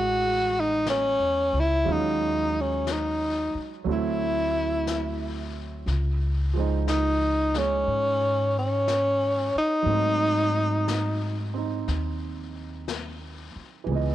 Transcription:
Already playing: A1 E3 G#3 A3 C#4 F#4
0.60 D#4
0.86 C#4, brush sweep, snare, hi-hat pedal
1.20 E2
1.53 C#2
1.60 E4
1.85 D#2 F#3 G#3 C#4 F4, brush sweep
1.92 D#4
2.61 C#4
2.87 brush sweep, snare, hi-hat pedal
2.92 D#4
3.54 muted upright bass stroke
3.84 D2 F#3 A3 C4, brush sweep
3.90 E4
4.87 brush sweep, snare, hi-hat pedal
5.86 C#2, brush sweep, snare
6.53 F3 G#3 C5
6.59 D#4
6.88 D#4, brush sweep, snare, hi-hat pedal
7.54 G#3 C#4, snare
7.58 C#4
7.87 G#2, brush sweep
8.59 C#4
8.88 brush sweep, snare, hi-hat pedal
9.55 D#4, muted upright bass stroke
9.82 G#2 F#3 A3
9.88 C4, brush sweep
9.93 D#4
10.88 brush sweep, snare, hi-hat pedal
11.54 C4 D#4
11.88 D#2, brush sweep, snare
12.88 brush sweep, snare, hi-hat pedal
13.56 muted upright bass stroke
13.84 C#2 E3 G#3, brush sweep
13.91 B3 D#5

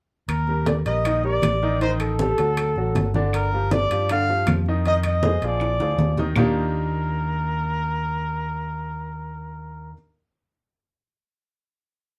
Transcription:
0.28 D#2 A#4, high conga, high timbale, claves
0.47 G3 G4 A#4, high conga
0.66 D5, high conga, high timbale, low timbale
0.86 A#1 G3 G4 A#4 D#5, high conga, high timbale
1.04 D#3 D#4 D#5, high conga, high timbale, claves
1.24 G3 G4 A#4 D5, high conga
1.42 A1, high conga, high timbale, low timbale, claves
1.63 D#3 D#4 D#5, high conga
1.81 D#3 D#4 C5 D#5, high conga, high timbale
2.00 A4, high conga, high timbale, claves
2.19 G3 G4 A4, high conga, low timbale
2.38 D2 F#3 F#4 A4, high conga, high timbale
2.57 high conga, high timbale, claves
2.76 A1 F#3 F#4 A4, high conga
2.95 G1, high conga, high timbale, low timbale
3.14 D3 D4 D5, high conga
3.33 A#4, high conga, high timbale, claves
3.52 F3 F4 G4, high conga
3.71 D5, high conga, high timbale, low timbale
3.90 G2 F3 F4 G4, high conga, high timbale
4.09 D3 D4 D5 F5, high conga, high timbale, claves
4.28 F3 F4 G4, high conga
4.47 F2, high conga, high timbale, low timbale, claves
4.66 D#3 D#4 D#5, high conga
4.85 D#3 D#4 D#5, high conga, high timbale
5.03 D#5, high conga, high timbale, claves
5.23 G#3 G#4 C5, high conga, low timbale
5.42 A#1 F3 F4 G#4 D5, high conga, high timbale
5.60 high conga, high timbale, claves
5.80 D2 F3 F4 G#4, high conga, high timbale
5.98 D#2, high conga, low timbale
6.17 D#3 D#4 D#5, high conga, low timbale
6.36 D#2 D#3 A#3 D4 D#4 F4 G4 A#4, low conga, low timbale, claves

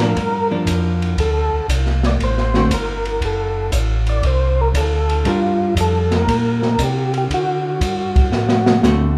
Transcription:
Already playing: A2 A#4
0.01 F3 A#3 D4
0.16 G2, kick, ride
0.51 F3 A#3 D4
0.66 F2, kick, hi-hat pedal, ride
1.02 ride
1.17 D2 A4, kick, ride
1.52 D2
1.68 C2, kick, hi-hat pedal, ride
1.86 snare
2.03 D5, snare, ride
2.19 A1, kick, ride
2.24 C5
2.38 snare
2.54 D3 A3 C4 F#4, snare
2.70 G1 A#4, kick, hi-hat pedal, ride
3.05 ride
3.21 F#1, kick, ride
3.25 A4
3.72 A1, kick, hi-hat pedal, ride
4.07 D5, ride
4.23 C2, kick, ride
4.27 C5
4.61 A#4
4.74 D2 A4, kick, hi-hat pedal, ride
5.09 ride
5.25 G2 G3 D4 F4 A#4, kick, ride
5.76 F2, kick, hi-hat pedal, ride
5.80 A4
6.11 snare, ride
6.16 A#4
6.27 A#2, kick, ride
6.62 snare
6.78 C3, kick, hi-hat pedal, ride
6.83 G4
7.14 G4, ride
7.30 D3, kick, ride
7.34 F#4
7.80 G2, kick, hi-hat pedal, ride
8.16 kick, ride
8.32 A2, snare
8.49 snare
8.66 snare
8.82 D2 D3 A3 C4 F#4, snare, hi-hat pedal

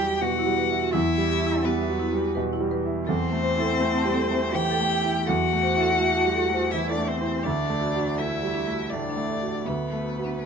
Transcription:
Already playing: E2 F#3 G3 E4 G4 G5
0.03 G4
0.21 B2 F#4 B4 F#5
0.39 E4
0.46 G3
0.58 B4
0.70 E4
0.92 E2 E4 E5
1.18 G3
1.29 G4
1.41 E4
1.46 E4
1.63 G3 B3 B4
1.82 E5
1.89 F#3
1.99 E4
2.13 G3
2.17 G4
2.35 B2 B4
2.53 E4
2.60 G3
2.71 B4
2.85 E4
3.06 E2 C4 A4 C5
3.32 A3
3.43 C5
3.57 E4 A4
3.79 A3 E5
3.96 A5
4.05 G3
4.14 A4
4.31 A3 C5
4.52 E3 G4 E5 G5
4.71 A4
4.80 A3
4.89 E5
5.04 E4
5.26 E2 F#4 A4 F#5
5.53 A3
5.63 C5
5.76 E4
5.80 A4
5.99 A3 E5
6.16 A5
6.25 G3
6.35 A4
6.49 A3
6.53 C5
6.70 E3 E4 E5
6.88 D4 A4 D5
6.98 A3
7.07 C4 C5 E5
7.21 E4
7.43 D2 D4 D5
7.70 A3
7.80 F#4
7.94 F#4
7.98 D4
8.17 A3 E4 A4 E5
8.35 D5
8.43 G3
8.54 D4
8.67 A3
8.72 F#4
8.90 A2 D4 A4 D5
9.10 D4
9.16 A3
9.28 A4
9.42 F#4
9.66 D2 B3 D4 B4
9.93 A3
10.04 F#4
10.18 F#4
10.24 D4

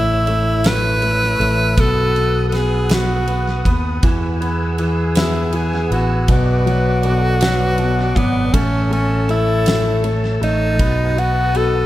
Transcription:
Already playing: A1 A3 E4 C#5 E5 E6
0.27 A3, ride
0.64 A3 B4, snare, ride
1.02 A3, ride
1.40 A1 A3, ride
1.77 B1 B3 F#4 A4 B4 F#5 D#6, kick, ride
2.16 B3, ride
2.49 B3 A4, ride
2.54 G#4, snare
2.89 B3 F#4, snare, ride
3.27 B3, ride
3.65 D#2 B3, kick, ride
4.03 E2 E3 G#4 G#5 E6, kick, ride
4.41 B3, ride
4.78 E3, ride
5.15 B3 E4, snare, ride
5.53 E3 G#4, ride
5.91 A1 B3 F#4, ride
6.28 B1 B2 F#4 B4 D5 D6, kick, ride
6.66 F#3, ride
7.03 B2 A4, ride
7.41 F#3 B4, snare, ride
7.78 B2, ride
8.16 G#1 F#3 B3, kick, ride
8.54 A1 A3 C#4 A4 C#5 A5 E6, kick, ride
8.91 A3 C#4, ride
9.29 A3 E4, ride
9.66 A3, snare, ride
10.04 A3, ride
10.41 A1 A3 D#4, ride
10.73 F4
10.79 B1 B3 F#4 B4 F#5 D#6, kick, ride
11.16 F#4, ride
11.54 B3 A4, ride

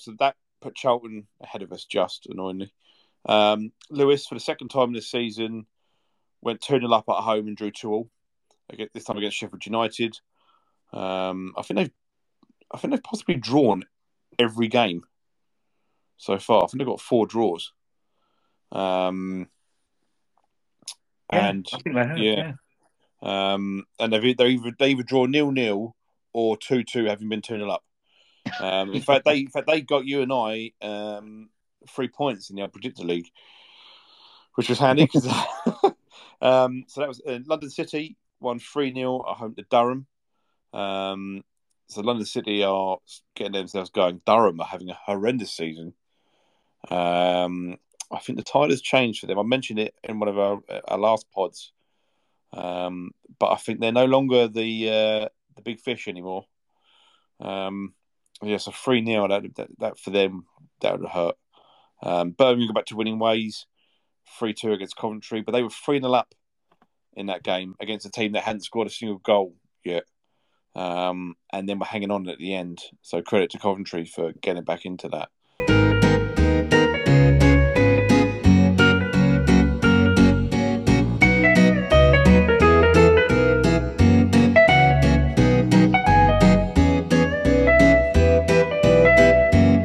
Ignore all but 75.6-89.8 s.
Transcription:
75.67 G#1 D#3 G#3 B3 D#4 A#4
75.92 A#4
76.02 D#3 G#3 B3 D#4 A#4
76.36 D#2 D#3 G#3 B3 D#4 A#4
76.71 D#3 G#3 B3 D#4 A#4
76.94 C#5
77.06 C#2 C#3 G#3 B3 F4 G#4
77.40 C#3 G#3 B3 F4 G#4 C#5
77.75 G#1 C#3 G#3 B3 F4 G#4 B4
77.98 B4
78.09 C#3 G#3 B3 F4 G#4
78.44 F#2 C#3 F#3 A#3 C#4 F#4
78.78 C#3 F#3 A#3 C#4 F#4 A#4
79.01 B4
79.13 C#2 C#3 F#3 A#3 C#4 F#4
79.47 C#3 F#3 A#3 C#4 F#4 B4
79.82 F#2 C#3 F#3 A#3 C#4 F#4 A#4
80.05 A#4
80.16 F#1 C#3 F#3 A#3 C#4 F#4
80.51 G#1 C#3 F#3 A#3 C#4 F#4
80.87 A#1 C#3 F#3 A#3 C#4 F#4
81.21 B1 B2 F#3 B3 D#4 F#4 F#5
81.44 E5
81.55 B2 F#3 B3 D#4 F#4 D#5
81.78 C#5
81.90 C#2 B2 F#3 B3 D#4 F#4 D#5
82.13 C#5
82.25 D#2 B2 F#3 B3 D#4 F#4 B4
82.48 A#4
82.60 E2 E3 B3 E4 G#4
82.83 A#4
82.94 E3 B3 E4 G#4 A4
83.17 B4
83.29 B1 E3 B3 E4 G#4 A#4
83.63 E3 B3 E4 G#4
83.98 F#2 C#3 E3 A#3 C#4 F#4
84.33 C#3 E3 A#3 C#4 F#4
84.56 E5
84.67 C#2 C#3 E3 A#3 C#4 F#4 F#5
84.91 C#5
85.02 C#3 E3 A#3 C#4 F#4
85.37 B1 B2 D#3 F#3 B3 D#4 G#4
85.71 B2 D#3 F#3 B3 D#4 G#4
85.94 F#5
86.06 F#1 B2 D#3 F#3 B3 D#4 G#4 G#5
86.29 D#5
86.40 B2 D#3 F#3 B3 D#4 G#4
86.76 E2 E3 B3 C#4 G#4
87.10 E3 B3 C#4 G#4 C#5
87.33 D5
87.45 B1 E3 B3 C#4 G#4
87.67 E5
87.79 E3 B3 C#4 G#4
88.14 E2 E3 B3 E4 G4 B4
88.48 E3 B3 E4 G4 B4
88.71 D5
88.83 B1 E3 B3 E4 G4 B4
89.05 E5
89.17 E3 B3 E4 G4 B4
89.52 F#2 C#3 E3 A#3 C#4 F#4

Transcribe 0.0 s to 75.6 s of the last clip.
So that put Charlton ahead of us, just annoyingly. Um, Lewes for the second time this season went 2 0 up at home and drew 2 all. This time against Sheffield United. Um, I think they've, I think they've possibly drawn every game so far. I think they've got four draws. Um, yeah, and I think they have, yeah. yeah. Um, and they've they either they either draw nil nil or two two, having been two 0 up. Um, in fact, they in fact they got you and I um, three points in the Unpredictor League, which was handy because. um, so that was uh, London City won three 0 at home to Durham. Um, so London City are getting themselves going. Durham are having a horrendous season. Um, I think the tide has changed for them. I mentioned it in one of our, our last pods, um, but I think they're no longer the uh, the big fish anymore. Um, yeah, so three 0 that, that, that for them that would hurt. Um, Birmingham go back to winning ways, three two against Coventry, but they were three 0 up in that game against a team that hadn't scored a single goal yet. Um, and then we're hanging on at the end. So credit to Coventry for getting back into that.